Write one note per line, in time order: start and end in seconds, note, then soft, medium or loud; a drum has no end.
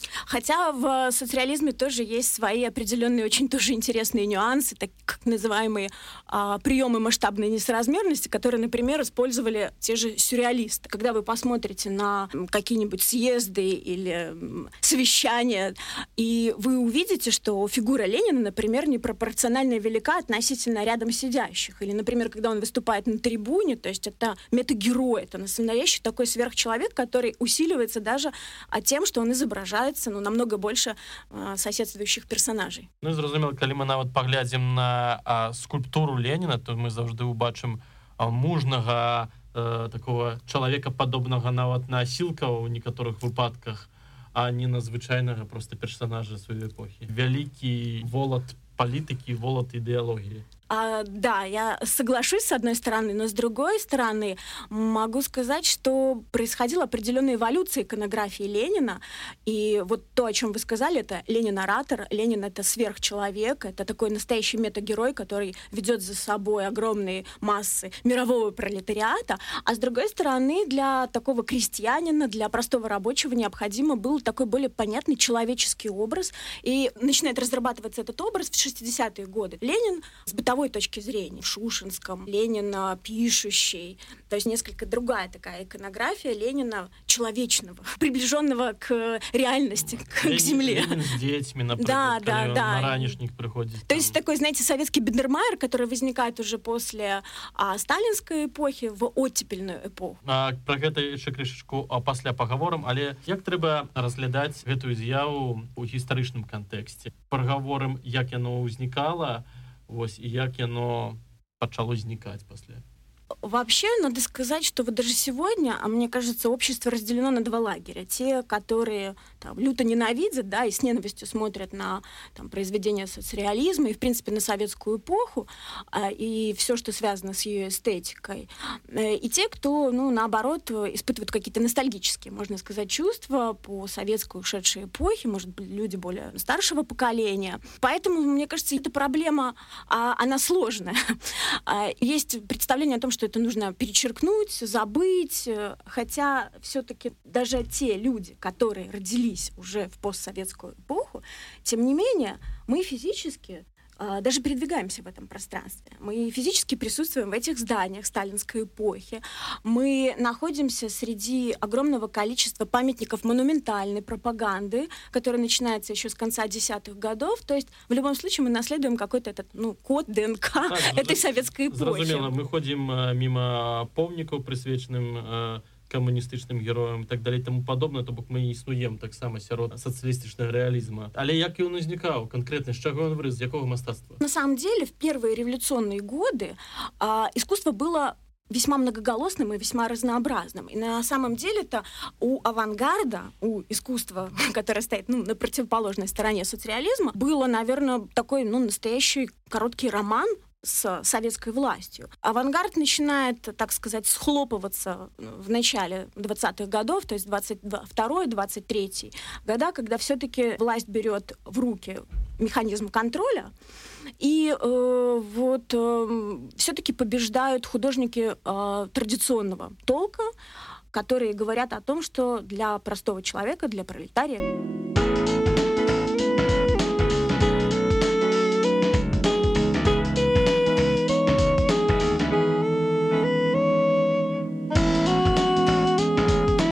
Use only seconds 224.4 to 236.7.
224.40 224.97 E3 medium
224.40 224.98 G#3 medium
224.40 224.96 B3 medium
224.40 224.98 D#4 medium
224.40 224.97 E4 medium
224.40 224.97 F4 medium
224.40 224.82 F#4 medium
224.40 224.62 C#5 loud
224.96 225.38 A1 loud
224.96 225.60 A3 medium
224.96 225.60 B3 medium
224.96 225.25 C#4 medium
224.96 225.61 C#4 medium
224.96 225.61 E4 medium
224.96 225.25 G#4 medium
224.96 225.29 G#4 medium
224.96 225.25 A4 medium
224.96 225.25 B4 loud
224.96 kick loud
224.96 closed hi-hat medium
224.96 tambourine medium
225.16 closed hi-hat medium
225.26 226.16 A4 loud
225.26 closed hi-hat medium
225.26 tambourine medium
225.46 225.55 G#1 loud
225.46 kick medium
225.46 closed hi-hat medium
225.57 snare loud
225.57 clap medium
225.57 closed hi-hat medium
225.57 tambourine medium
225.76 226.13 A3 medium
225.76 226.13 B3 medium
225.76 225.89 C#4 medium
225.76 226.13 C#4 medium
225.76 226.13 E4 medium
225.76 225.90 G#4 medium
225.76 225.90 A4 medium
225.76 225.90 B4 medium
225.76 muted slap bass stroke soft
225.76 closed hi-hat soft
225.87 226.04 A1 medium
225.87 clap medium
225.87 open hi-hat medium
226.07 closed hi-hat medium
226.14 226.21 A#4 medium
226.18 227.23 G#3 medium
226.18 227.23 B3 medium
226.18 227.23 C#4 medium
226.18 227.23 E4 medium
226.18 226.76 B4 loud
226.18 muted slap bass stroke soft
226.18 closed hi-hat medium
226.18 tambourine medium
226.38 226.64 A1 loud
226.38 snare medium
226.38 closed hi-hat soft
226.49 kick loud
226.49 closed hi-hat loud
226.49 tambourine medium
226.68 kick medium
226.68 closed hi-hat medium
226.75 226.82 G4 medium
226.79 227.30 G#4 medium
226.79 snare loud
226.79 clap medium
226.79 closed hi-hat medium
226.79 tambourine loud
226.99 227.09 G#1 medium
226.99 227.12 C#4 medium
226.99 227.12 G#4 medium
226.99 227.12 A4 medium
226.99 227.12 B4 medium
226.99 kick loud
226.99 closed hi-hat medium
227.10 227.27 C#2 loud
227.10 open hi-hat medium
227.10 tambourine medium
227.29 227.39 C2 medium
227.29 227.39 C#4 medium
227.29 227.43 G#4 medium
227.29 227.39 A4 medium
227.29 227.40 B4 medium
227.29 snare medium
227.29 closed hi-hat soft
227.40 227.66 B1 loud
227.40 228.05 F#3 medium
227.40 228.05 A3 medium
227.40 227.69 C#4 medium
227.40 228.05 C#4 medium
227.40 227.70 D#4 medium
227.40 228.06 D#4 medium
227.40 227.73 G#4 medium
227.40 227.70 A4 medium
227.40 227.70 B4 loud
227.40 kick loud
227.40 closed hi-hat medium
227.40 tambourine medium
227.60 closed hi-hat medium
227.71 227.88 B1 loud
227.71 228.66 A4 loud
227.71 closed hi-hat medium
227.71 tambourine medium
227.91 kick loud
227.91 closed hi-hat medium
228.01 snare loud
228.01 clap medium
228.01 closed hi-hat loud
228.01 tambourine medium
228.21 228.57 F#3 medium
228.21 228.58 A3 medium
228.21 228.34 C#4 medium
228.21 228.58 C#4 medium
228.21 228.34 D#4 medium
228.21 228.58 F#4 medium
228.21 228.34 A4 medium
228.21 228.34 B4 medium
228.21 closed hi-hat soft
228.32 open hi-hat medium
228.52 closed hi-hat medium
228.63 229.55 F#3 medium
228.63 229.55 A3 medium
228.63 229.55 C#4 medium
228.63 229.55 D#4 medium
228.63 228.99 B4 loud
228.63 closed hi-hat medium
228.63 tambourine medium
228.82 snare medium
228.82 closed hi-hat soft
228.93 229.19 C#2 medium
228.93 kick loud
228.93 closed hi-hat loud
228.93 tambourine medium
229.13 kick medium
229.13 closed hi-hat medium
229.24 229.71 G#4 loud
229.24 snare loud
229.24 clap medium
229.24 closed hi-hat medium
229.24 tambourine loud
229.44 kick loud
229.44 closed hi-hat medium
229.55 229.72 C#2 loud
229.55 230.45 E3 medium
229.55 230.45 G#3 medium
229.55 230.45 B3 medium
229.55 230.45 D#4 medium
229.55 open hi-hat medium
229.55 tambourine medium
229.74 229.84 D2 loud
229.74 snare medium
229.74 closed hi-hat medium
229.85 230.28 C#2 loud
229.85 230.14 C#4 medium
229.85 230.14 D#4 medium
229.85 230.14 E4 medium
229.85 230.00 G#4 loud
229.85 230.14 B4 loud
229.85 kick loud
229.85 closed hi-hat medium
229.85 tambourine medium
230.05 closed hi-hat medium
230.16 231.04 B4 loud
230.16 closed hi-hat medium
230.16 tambourine medium
230.36 230.45 B1 loud
230.36 kick loud
230.36 closed hi-hat medium
230.47 snare loud
230.47 clap medium
230.47 closed hi-hat loud
230.47 tambourine medium
230.66 231.02 E3 medium
230.66 231.03 G#3 medium
230.66 231.03 B3 medium
230.66 230.79 C#4 medium
230.66 230.79 D#4 medium
230.66 231.03 D#4 medium
230.66 230.79 E4 medium
230.66 230.79 B4 medium
230.66 muted slap bass stroke soft
230.66 closed hi-hat soft
230.77 230.94 C#2 medium
230.77 clap medium
230.77 open hi-hat medium
230.97 closed hi-hat medium
231.08 232.13 E3 medium
231.08 232.13 G#3 medium
231.08 232.13 B3 medium
231.08 232.13 D#4 medium
231.08 231.72 C#5 loud
231.08 muted slap bass stroke medium
231.08 closed hi-hat medium
231.08 tambourine medium
231.27 231.53 C#2 loud
231.27 snare medium
231.27 closed hi-hat medium
231.38 kick loud
231.38 closed hi-hat medium
231.38 tambourine medium
231.58 kick medium
231.58 closed hi-hat medium
231.69 232.20 G#4 loud
231.69 snare loud
231.69 clap medium
231.69 closed hi-hat medium
231.69 tambourine loud
231.88 231.98 B1 medium
231.88 232.01 C#4 medium
231.88 232.02 D#4 medium
231.88 232.02 E4 medium
231.88 232.02 B4 medium
231.88 kick loud
231.88 closed hi-hat medium
232.00 232.16 D#2 medium
232.00 open hi-hat medium
232.00 tambourine medium
232.19 232.29 D2 loud
232.19 232.29 C#4 medium
232.19 232.29 D#4 medium
232.19 232.30 E4 medium
232.19 232.30 B4 medium
232.19 snare medium
232.19 closed hi-hat soft
232.30 232.95 D#3 medium
232.30 232.95 E3 medium
232.30 232.95 B3 medium
232.30 232.59 C#4 medium
232.30 232.59 D#4 medium
232.30 232.95 D#4 medium
232.30 232.59 E4 medium
232.30 232.64 G#4 loud
232.30 232.60 B4 loud
232.62 233.25 A4 loud
233.11 233.47 E3 medium
233.11 233.48 G#3 medium
233.11 233.48 B3 medium
233.11 233.24 C#4 medium
233.11 233.48 C#4 medium
233.11 233.24 D#4 medium
233.11 233.24 E4 medium
233.11 233.24 B4 medium
233.24 233.56 B4 loud
233.53 234.57 E3 medium
233.53 234.58 G#3 medium
233.53 234.58 B3 medium
233.53 234.58 D#4 medium
233.53 234.45 C#5 loud
234.71 234.77 D#4 medium
234.75 235.18 A1 loud
234.75 235.40 E3 medium
234.75 235.40 G#3 medium
234.75 235.40 B3 medium
234.75 235.40 C#4 medium
234.75 235.08 E4 medium
234.75 kick loud
234.75 closed hi-hat medium
234.75 crash loud
234.75 tambourine medium
234.95 closed hi-hat medium
235.06 236.00 F#4 loud
235.06 closed hi-hat medium
235.06 tambourine medium
235.25 235.35 G#1 loud
235.25 kick loud
235.25 closed hi-hat medium
235.36 snare loud
235.36 clap medium
235.36 closed hi-hat medium
235.36 tambourine medium
235.56 235.92 E3 medium
235.56 235.93 G#3 medium
235.56 235.93 B3 medium
235.56 235.93 C#4 medium
235.56 muted slap bass stroke soft
235.56 closed hi-hat soft
235.67 235.84 A1 medium
235.67 clap medium
235.67 open hi-hat medium
235.87 closed hi-hat medium
235.98 236.71 E3 medium
235.98 236.71 G#3 medium
235.98 236.71 B3 medium
235.98 236.71 C#4 medium
235.98 236.61 G#4 loud
235.98 muted slap bass stroke soft
235.98 closed hi-hat medium
235.98 tambourine medium
236.17 236.43 A1 loud
236.17 snare medium
236.17 closed hi-hat soft
236.28 kick loud
236.28 closed hi-hat loud
236.28 tambourine medium
236.48 kick medium
236.48 closed hi-hat medium
236.59 236.71 E4 loud
236.59 snare loud
236.59 clap medium
236.59 closed hi-hat medium
236.59 tambourine loud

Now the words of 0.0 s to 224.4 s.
Хотя в социализме тоже есть свои определенные очень тоже интересные нюансы, так называемые а, приемы масштабной несоразмерности, которые, например, использовали те же сюрреалисты. Когда вы посмотрите на какие-нибудь съезды или совещания, и вы увидите, что фигура Ленина, например, непропорционально велика относительно рядом сидящих. Или, например, когда он выступает на трибуне, то есть это метагерой, это настоящий такой сверхчеловек, который усиливается даже тем, что он изображается ну, намного больше соседствующих персонажей. Ну, зразумела, калі мы нават паглядзім на а, скульптуру Ленина, то мы заўжды ўбачым мужнага э, такого чалавека падобнага нават на асілка ў некаторых выпадках а не на звычайнага просто персонажа сваёй эпохі вялікі волат палітыкі волат ідэалогіі А, да, я соглашусь с одной стороны, но с другой стороны могу сказать, что происходила определенная эволюция иконографии Ленина. И вот то, о чем вы сказали, это Ленин-оратор. Ленин— это сверхчеловек, это такой настоящий метагерой, который ведет за собой огромные массы мирового пролетариата. А с другой стороны, для такого крестьянина, для простого рабочего необходимо был такой более понятный человеческий образ. И начинает разрабатываться этот образ в 60-е годы. Ленин с бытовой бытовой точки зрения. В Шушинском Ленина пишущий. То есть несколько другая такая иконография Ленина человечного, приближенного к реальности, к, Ленин, к земле. Ленин с детьми, например, да, да, да. на ранешник приходит. То там. есть такой, знаете, советский Бендермайер, который возникает уже после а, сталинской эпохи в оттепельную эпоху. А, про гэта яшчэ крышачку а пасля пагаворам але як трэба разглядаць гэтую з'яву у гістарычным кантэксце прагаворым як яно ўзнікала Вось і як яно пачало знікаць пасля Вообще, надо сказать, что вот даже сегодня, а мне кажется, общество разделено на два лагеря. Те, которые там, люто ненавидят, да, и с ненавистью смотрят на там, произведения соцреализма и, в принципе, на советскую эпоху а, и все, что связано с ее эстетикой. Э, и те, кто, ну, наоборот, испытывают какие-то ностальгические, можно сказать, чувства по советской ушедшей эпохе, может быть, люди более старшего поколения. Поэтому, мне кажется, эта проблема, а, она сложная. А, есть представление о том, что это нужно перечеркнуть, забыть, э, хотя все-таки даже те люди, которые родились уже в постсоветскую эпоху, тем не менее мы физически даже передвигаемся в этом пространстве. Мы физически присутствуем в этих зданиях сталинской эпохи. Мы находимся среди огромного количества памятников монументальной пропаганды, которая начинается еще с конца десятых годов. То есть в любом случае мы наследуем какой-то этот ну, код ДНК так, этой советской эпохи. Зразумела, мы ходим э, мимо помников, присвеченным э, камуністычным героем так далей тому падобна то бок мы існуем таксама сярод сацыялістычнага рэалізма але як ён узнікаў конкретно з чаго он выраз якого мастацтва на самом деле в первые революционные годы а, искусство было весьма многоголосным и весьма разнообразным. И на самом деле-то у авангарда, у искусства, которое стоит ну, на противоположной стороне социализма, было, наверное, такой ну, настоящий короткий роман с советской властью. Авангард начинает, так сказать, схлопываться в начале 20-х годов, то есть 22-23 года, когда все-таки власть берет в руки механизм контроля, и э, вот э, все-таки побеждают художники э, традиционного толка, которые говорят о том, что для простого человека, для пролетария,